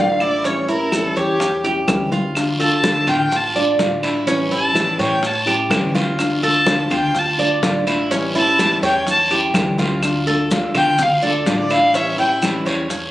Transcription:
Already playing: upright bass A1, nylon-string guitar D3 A3 D4, cuban tres D5
0.00 nylon-string guitar F4, violin F5
0.20 nylon-string guitar A3 D4 F4, cuban tres E4, violin D5, high bongo, high conga, claves, maracas
0.44 nylon-string guitar E3 G3 C#4 E4, cuban tres C#4, violin C#5, high bongo, high conga, maracas
0.68 nylon-string guitar G3 C#4 E4, cuban tres E4, violin A#4, high conga, maracas
0.92 nylon-string guitar E3 G3 C#4 E4, violin A4, high bongo, high conga, claves, maracas
1.16 upright bass E2, violin G4, cuban tres C#5, high bongo, maracas
1.40 muted nylon-string guitar stroke, high bongo, high conga, maracas
1.64 nylon-string guitar G3 C#4 E4, cuban tres G4, high bongo, high conga, maracas
1.87 upright bass D2, nylon-string guitar E3 G3 C#4 E4, high bongo, low bongo, high conga, claves, maracas
2.12 nylon-string guitar E4, cuban tres F4, high conga, maracas
2.35 nylon-string guitar D3 A3 D4 F4, high bongo, high conga, long guiro, claves, maracas
2.59 nylon-string guitar A3 D4 F4, cuban tres A4, violin A5, high conga, maracas
2.83 nylon-string guitar D3 A3 D4 F4, high bongo, high conga, short guiro, maracas
3.07 upright bass A1, cuban tres F4, violin G5, low conga, short guiro, claves, maracas
3.31 muted nylon-string guitar stroke, high bongo, high conga, long guiro, maracas
3.36 violin A5
3.55 nylon-string guitar A3 D4 F4, cuban tres D5, high bongo, high conga, maracas
3.78 upright bass A1, nylon-string guitar D3 A3 D4 F4, high bongo, low bongo, high conga, short guiro, maracas
4.03 nylon-string guitar A3 D4 F4, cuban tres E4, high bongo, high conga, short guiro, claves, maracas
4.26 nylon-string guitar E3 G3 C#4 E4, cuban tres C#4, high bongo, high conga, long guiro, maracas
4.50 nylon-string guitar G3 C#4 E4, cuban tres E4, violin A5, high conga, maracas
4.74 nylon-string guitar E3 G3 C#4 E4, high bongo, high conga, short guiro, claves, maracas
4.99 upright bass A2, cuban tres C#5, violin G5, high bongo, short guiro, maracas
5.22 muted nylon-string guitar stroke, high bongo, high conga, long guiro, maracas
5.26 violin A5
5.46 nylon-string guitar G3 C#4 E4, cuban tres G4, high bongo, high conga, maracas
5.69 upright bass D2, nylon-string guitar E3 G3 C#4 E4, high bongo, low bongo, high conga, short guiro, claves, maracas
5.95 nylon-string guitar G3 C#4 E4, cuban tres F4, high conga, short guiro, maracas
6.18 nylon-string guitar D3 A3 D4 F4, high bongo, high conga, long guiro, claves, maracas
6.42 nylon-string guitar A3 D4 F4, cuban tres A4, violin A5, high conga, maracas
6.66 nylon-string guitar D3 A3 D4 F4, high bongo, high conga, short guiro, maracas
6.90 upright bass D2, cuban tres F4, violin G5, high bongo, low conga, short guiro, claves, maracas
7.14 muted nylon-string guitar stroke, high bongo, high conga, long guiro, maracas
7.19 violin A5
7.38 nylon-string guitar A3 D4 F4, cuban tres D5, high bongo, high conga, maracas
7.62 upright bass A1, nylon-string guitar D3 A3 D4 F4, high bongo, low bongo, high conga, short guiro, maracas
7.87 nylon-string guitar A3 D4 F4, cuban tres E4, high bongo, high conga, short guiro, claves, maracas
8.11 nylon-string guitar E3 G3 C#4 E4, cuban tres C#4, high bongo, high conga, long guiro, maracas
8.35 nylon-string guitar G3 C#4 E4, cuban tres E4, violin A5, high conga, maracas
8.59 nylon-string guitar E3 G3 C#4 E4, high bongo, high conga, short guiro, claves, maracas
8.82 upright bass E2, cuban tres C#5, violin G5, high bongo, short guiro, maracas
9.07 violin A5, muted nylon-string guitar stroke, high bongo, high conga, long guiro, maracas
9.31 nylon-string guitar G3 C#4 E4, cuban tres G4, high bongo, high conga, maracas
9.54 upright bass D2, nylon-string guitar E3 G3 C#4 E4, high bongo, low bongo, high conga, short guiro, claves, maracas
9.78 nylon-string guitar G3 C#4 E4, cuban tres F4, high conga, short guiro, maracas
10.03 nylon-string guitar D3 A3 D4 F4, high bongo, high conga, long guiro, claves, maracas
10.27 nylon-string guitar A3 D4 F4, cuban tres A4, high conga, maracas
10.51 nylon-string guitar D3 A3 D4 F4, high bongo, high conga, short guiro, maracas
10.74 upright bass D2, cuban tres F4, violin G5, high bongo, low conga, short guiro, claves, maracas
10.98 muted nylon-string guitar stroke, high bongo, high conga, low conga, long guiro, maracas
11.03 violin F5
11.22 nylon-string guitar A3 D4 F4, violin A4, cuban tres D5, high bongo, high conga, maracas
11.46 upright bass A1, nylon-string guitar D3 A3 D4 F4, violin D5, high bongo, low bongo, high conga, short guiro, maracas
11.70 nylon-string guitar A3 D4 F4, cuban tres E4, violin F5, high bongo, high conga, short guiro, claves, maracas
11.93 nylon-string guitar E3 G3 C#4 E4, cuban tres C#4, violin E5, high bongo, high conga, long guiro, maracas
12.18 nylon-string guitar G3 C#4 E4, cuban tres E4, violin G5, high conga, maracas
12.41 nylon-string guitar E3 G3 C#4 E4, high bongo, high conga, short guiro, claves, maracas
12.65 upright bass E2, cuban tres C#5, high bongo, short guiro, maracas
12.90 muted nylon-string guitar stroke, high bongo, high conga, long guiro, maracas

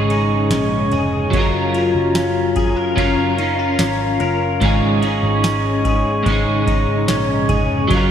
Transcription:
Already playing: picked electric bass G#1, clean electric guitar G#2 C#3 G#3 C#4 D#4 G#4, glass harmonica G#4 C#5 D#5 C#6
0.10 clean electric guitar D#4, ride
0.50 picked electric bass A#1, clean electric guitar C#4, snare, ride, tambourine
0.92 picked electric bass F1, clean electric guitar G#4, ride
1.30 picked electric bass F#1, clean electric guitar F#3 C#4, glass harmonica F4 F5 A#5, kick, ride
1.37 clean electric guitar F4 A#4
1.74 clean electric guitar F4, ride
1.95 picked electric bass F#1
2.15 clean electric guitar C#4, snare, ride, tambourine
2.56 clean electric guitar G#4, kick, ride
2.76 clean electric guitar A#4
2.96 picked electric bass F#1, clean electric guitar F#3 C#4 F4, kick, ride
3.00 clean electric guitar A#4
3.36 clean electric guitar D#4 F4 A#4, ride
3.42 clean electric guitar C#4
3.59 clean electric guitar F4
3.79 picked electric bass G#1, clean electric guitar C#4, snare, ride, tambourine
4.20 picked electric bass F#1, clean electric guitar A#4, ride
4.61 picked electric bass G#1, clean electric guitar G#2 C#3 G#3 C#4 D#4 G#4, glass harmonica G#4 D#5 C#6, kick, ride
5.02 clean electric guitar C#4 D#4 G#4, ride
5.07 clean electric guitar G#3
5.23 picked electric bass G#1
5.44 clean electric guitar C#4, snare, ride, tambourine
5.85 clean electric guitar G#4, kick, ride
6.23 picked electric bass G#1, clean electric guitar G#2 C#3 G#3, kick, ride
6.27 clean electric guitar G#3 C#4 D#4
6.32 clean electric guitar G#4
6.67 clean electric guitar D#4, kick, ride
7.08 picked electric bass A#1, clean electric guitar C#4, snare, ride, tambourine
7.49 picked electric bass F1, clean electric guitar G#4, kick, ride
7.87 picked electric bass F#1, clean electric guitar F#3 C#4, glass harmonica F4 C#5 F5 A#5, kick, ride
7.94 clean electric guitar F4 A#4

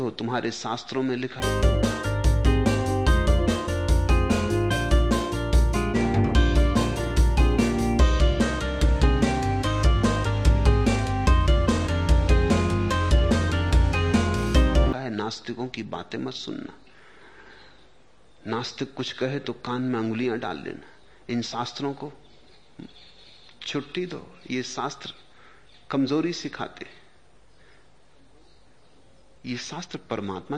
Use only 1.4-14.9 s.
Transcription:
1.42 fingered electric bass G#1, steel-string acoustic guitar G#3 C4 D#4 G4 C5, clean electric guitar D#4 C5, closed hi-hat
1.62 fingered electric bass G#1, clean electric guitar F4 D5, kick, closed hi-hat
1.72 steel-string acoustic guitar D#4 G4 C5
1.83 clean electric guitar D#4 C5, snare, closed hi-hat
2.03 fingered electric bass G#1, clean electric guitar D4 A#4, closed hi-hat
2.24 fingered electric bass G#1, kick, closed hi-hat
2.45 fingered electric bass G#1, steel-string acoustic guitar C4 D#4 G4 C5, clean electric guitar C4 G#4, kick, closed hi-hat
2.65 fingered electric bass G#1, steel-string acoustic guitar C4 D#4 G4 C5, clean electric guitar C4 G4, snare, closed hi-hat
2.86 fingered electric bass G1, steel-string acoustic guitar C4 D#4 G4 C5, closed hi-hat
3.07 fingered electric bass F1, steel-string acoustic guitar F3 G#3 D#4 F4 C5, clean electric guitar D#4 C5, kick, closed hi-hat
3.27 fingered electric bass F1, clean electric guitar F4 D5, kick, closed hi-hat
3.39 steel-string acoustic guitar D#4 F4 C5
3.48 clean electric guitar D#4 C5, snare, closed hi-hat
3.67 fingered electric bass F1, clean electric guitar D4 A#4, closed hi-hat
3.88 fingered electric bass F1, kick, closed hi-hat
4.09 steel-string acoustic guitar G#3 D#4 F4 C5, clean electric guitar C4 G#4, kick, closed hi-hat
4.29 fingered electric bass F1, steel-string acoustic guitar G#3 D#4 F4 C5, clean electric guitar G#3 F4, snare, closed hi-hat
4.50 fingered electric bass G#1, steel-string acoustic guitar G#3 D#4 F4 C5, closed hi-hat
4.70 fingered electric bass A#1, steel-string acoustic guitar A#2 D3 G3 D4 F4, clean electric guitar F4 C5, closed hi-hat
4.91 fingered electric bass A#1, clean electric guitar F4 D5, kick, closed hi-hat
5.00 steel-string acoustic guitar G3 D4 F4
5.11 clean electric guitar F4 C5, snare, closed hi-hat
5.32 fingered electric bass A#1, clean electric guitar D4 A#4, closed hi-hat
5.53 fingered electric bass A#1, kick, closed hi-hat
5.73 fingered electric bass A#1, steel-string acoustic guitar D3 G3 D4 F4, clean electric guitar G#3 F4, closed hi-hat
5.94 fingered electric bass A#1, steel-string acoustic guitar D3 G3 D4 F4, clean electric guitar A#3 G4, snare
6.14 fingered electric bass G#1, steel-string acoustic guitar D3 G3 D4 F4, mid tom
6.24 floor tom
6.35 fingered electric bass A#1, steel-string acoustic guitar A#2 D3 G3 D4 F4, clean electric guitar F4 C5, kick, crash
6.55 clean electric guitar F4 D5, kick, closed hi-hat
6.75 fingered electric bass A#1, steel-string acoustic guitar A#2 D3 G3 D4 F4, clean electric guitar F4 C5, snare, closed hi-hat
6.96 fingered electric bass A#1, clean electric guitar D4 A#4, closed hi-hat
7.07 steel-string acoustic guitar G3 D4 F4
7.16 fingered electric bass A#1, kick, closed hi-hat
7.37 fingered electric bass A#1, steel-string acoustic guitar D3 G3 D4 F4, clean electric guitar C4 G#4, kick, closed hi-hat
7.58 fingered electric bass A#1, steel-string acoustic guitar A#2 D3 G3 D4 F4, clean electric guitar A#3 G4, snare, closed hi-hat
7.78 fingered electric bass A#1, closed hi-hat
7.99 fingered electric bass C2, string machine C3 D#3 C4 D4, clean electric guitar D#4 C5, kick, crash
8.20 clean electric guitar F4 D5, kick, ride
8.30 fingered electric bass C2
8.40 fingered electric bass C2, clean electric guitar D#4 C5, snare, ride
8.60 fingered electric bass C2, clean electric guitar D4 A#4, ride
8.81 fingered electric bass C2, kick, ride
9.02 fingered electric bass C2, clean electric guitar C4 G#4, kick, ride
9.22 fingered electric bass C2, clean electric guitar C4 G4, snare, ride
9.42 fingered electric bass G1, ride
9.62 fingered electric bass G#1, string machine G#3 G4, clean electric guitar D#4 C5, ride
9.83 clean electric guitar F4 D5, kick, ride
9.95 fingered electric bass G#1
10.03 fingered electric bass G#1, clean electric guitar D#4 C5, snare, ride
10.24 fingered electric bass G#1, clean electric guitar D4 A#4, ride
10.45 fingered electric bass G#1, kick, ride
10.65 fingered electric bass G#1, clean electric guitar C4 G#4, kick, ride
10.86 fingered electric bass G#1, clean electric guitar C4 G4, snare, ride
11.07 fingered electric bass G1, ride
11.27 fingered electric bass F1, string machine D#3 F3 G#4, clean electric guitar D#4 C5, kick, ride
11.48 clean electric guitar F4 D5, kick, ride
11.58 fingered electric bass F1
11.68 fingered electric bass F1, clean electric guitar D#4 C5, snare, ride
11.88 fingered electric bass F1, clean electric guitar D4 A#4, ride
12.09 fingered electric bass F1, kick, ride
12.29 fingered electric bass F1, clean electric guitar C4 G#4, kick, ride
12.50 fingered electric bass F1, clean electric guitar G#3 F4, snare, ride
12.70 fingered electric bass G1, ride
12.90 fingered electric bass F1, clean electric guitar D#4 C5, ride
13.11 clean electric guitar F4 D5, kick, ride
13.22 fingered electric bass F1
13.31 fingered electric bass F1, clean electric guitar D#4 C5, snare, ride
13.51 fingered electric bass F1, clean electric guitar D4 A#4, ride
13.72 fingered electric bass F1, kick, ride
13.93 fingered electric bass F1, clean electric guitar C4 G#4, ride
14.14 fingered electric bass F1, clean electric guitar G#3 F4, snare, ride
14.34 fingered electric bass A#1, open hi-hat, ride
14.54 fingered electric bass C2, steel-string acoustic guitar C3 G3 C4 D#4 G4 D5, string machine C3 D5, clean electric guitar D#4 C5, kick, hi-hat pedal, ride
14.75 clean electric guitar F4 D5, kick, ride
14.85 fingered electric bass C2, steel-string acoustic guitar C3 G3 C4 D#4 G4 D5

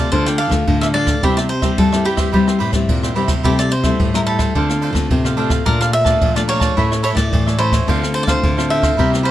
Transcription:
Already playing: nylon-string guitar C3, cavaquinho C5 F5
0.12 nylon-string guitar D3 A3 D4 F4, cavaquinho D4 A4 C5 D5 F5, kick, ride
0.26 cavaquinho A4 D5 F5 G5, cross-stick
0.38 cavaquinho D4 A4 D5 F5, ride
0.50 nylon-string guitar D3 A3 D4 F4, muted cavaquinho stroke, kick, cross-stick, ride
0.67 nylon-string guitar A2 D3, kick, ride
0.81 cavaquinho A4 D5 E5 F5, cross-stick
0.94 nylon-string guitar A3 D4 F4, cavaquinho D4 A4 D5 F5, ride
1.07 cavaquinho A4 D5 F5, kick, cross-stick, ride
1.23 nylon-string guitar C3 G3 C4 E4, cavaquinho E4 G4 C5 E5, kick, ride
1.37 cavaquinho G4 D5 E5, cross-stick
1.49 cavaquinho C5, muted cavaquinho stroke, ride
1.62 nylon-string guitar G3 C4 E4, cavaquinho G4 C5 E5, kick, cross-stick, ride
1.78 nylon-string guitar G2 G3, cavaquinho A4, kick, ride
1.92 nylon-string guitar G3 C4 E4, cavaquinho G4 C5 E5, cross-stick
2.04 cavaquinho E4 G4 C5 E5, ride
2.17 cavaquinho G4 C5 E5, kick, cross-stick, ride
2.32 nylon-string guitar C3 G3 C4 E4, cavaquinho E4 G4 C5 E5, kick, ride
2.47 cavaquinho G4 C5 E5, cross-stick
2.59 nylon-string guitar A2, cavaquinho E4 G4 C5 E5, ride
2.72 nylon-string guitar G3 C4 E4, muted cavaquinho stroke, kick, cross-stick, ride
2.89 nylon-string guitar G2 A#2, kick, ride
3.03 cavaquinho G4 C5 E5, cross-stick
3.15 nylon-string guitar C3 G3 C4 E4, cavaquinho E4 G4 C5 E5, ride
3.27 cavaquinho G4 C5 E5, kick, cross-stick, ride
3.43 nylon-string guitar C3 G3 A3 E4, cavaquinho E4 G4 A4 C5 E5, kick, ride
3.59 cavaquinho A4 C5 D5 E5, cross-stick
3.71 cavaquinho C5, muted cavaquinho stroke, ride
3.83 nylon-string guitar G3 A3 E4, cavaquinho A4 C5 E5, kick, cross-stick, ride
3.99 nylon-string guitar G2 A2, kick, ride
4.14 nylon-string guitar G3 A3 E4, cavaquinho A4 A#4 C5 E5, cross-stick
4.26 cavaquinho E4 A4 C5 E5, ride
4.39 cavaquinho A4 C5 E5, kick, cross-stick, ride
4.55 nylon-string guitar D3 A3 C4 F4, cavaquinho D4 A4 C5 F5, kick, ride
4.69 cavaquinho A4 C5 F5, cross-stick
4.81 cavaquinho D4 A4 C5 F5, ride
4.93 nylon-string guitar D3 A3 C4 F4, muted cavaquinho stroke, kick, cross-stick, ride
5.10 nylon-string guitar A2 C3, kick, ride
5.25 cavaquinho A4 C5 F5, cross-stick
5.37 nylon-string guitar A3 C4 F4, cavaquinho D4 A4 C5 F5, ride
5.50 cavaquinho A4 C5 F5, kick, cross-stick, ride
5.65 nylon-string guitar A#2 A3 D4 F4, cavaquinho A#4 D5 F5 A5, kick, ride
5.80 cavaquinho D5 F5 A5, cross-stick
5.93 cavaquinho E5, muted cavaquinho stroke, ride
6.05 nylon-string guitar A3 D4 F4, cavaquinho D5 F5 A5, kick, cross-stick, ride
6.21 nylon-string guitar A#2 F3, kick, ride
6.35 nylon-string guitar A3 D4 F4, cavaquinho D5 F5 A5, cross-stick
6.48 cavaquinho A#4 C#5 D5 F5 A5, ride
6.60 cavaquinho D5 F5 A5, kick, cross-stick, ride
6.76 nylon-string guitar A2 A3 C#4 E4, cavaquinho E4 A4 C#5 E5, kick, ride
6.91 cavaquinho A4 C#5 E5, cross-stick
7.03 cavaquinho E4 A4 C#5 E5, ride
7.15 nylon-string guitar A2 A3 E4, cavaquinho D5, muted cavaquinho stroke, kick, cross-stick, ride
7.32 nylon-string guitar A2 E3, kick, ride
7.46 cavaquinho A4 C#5 E5, cross-stick
7.58 nylon-string guitar A3 C#4 E4, cavaquinho E4 A4 C5 C#5 E5, ride
7.72 cavaquinho A4 C#5 E5, kick, cross-stick, ride
7.87 nylon-string guitar D3 A3 C4 F4, cavaquinho D4 A4 C5 F5, kick, ride
8.02 cavaquinho A4 C5 F5, cross-stick
8.14 cavaquinho C5, muted cavaquinho stroke, ride
8.23 nylon-string guitar A3, cavaquinho D5
8.27 nylon-string guitar C4 F4, cavaquinho A4 C5 F5, kick, cross-stick, ride
8.43 nylon-string guitar A2 D3, kick, ride
8.57 nylon-string guitar A3 C4 F4, cavaquinho A4 C5 F5, cross-stick
8.70 cavaquinho D4 A4 C5 E5 F5, ride
8.82 cavaquinho A4 C5 F5, kick, cross-stick, ride
8.97 nylon-string guitar C3 G3 A#3 E4, cavaquinho E4 A#4 C5 E5, kick, ride
9.12 cavaquinho A#4 C5 E5, cross-stick
9.23 cavaquinho E4 A#4 C5 E5, ride

